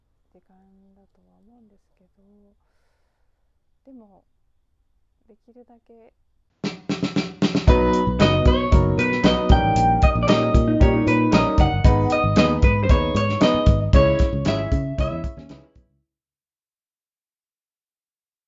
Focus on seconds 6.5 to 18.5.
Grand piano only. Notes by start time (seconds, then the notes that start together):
7.67 F#3 B3 D#4 B4
8.20 F#3 B3 D#4 B4
8.71 F#3 B3 D#4 A#4
9.23 F#3 B3 D#4 B4
9.49 G3 C#4 D#4 A#4
10.27 G3 C#4 D#4 G4
10.80 G3 C#4 D#4 A#4
11.32 G3 C#4 D#4 A#4
11.84 G#3 B3 D#4 B4
12.36 G#3 B3 D#4 B4
12.89 G#3 B3 D#4 B4
13.40 G#3 B3 D#4 B4
13.94 G#3 C#4 E4 C#5
14.45 G#3 C#4 E4 C#5
14.98 G#3 C#4 E4 C#5
15.50 G#3 C#4 E4 B4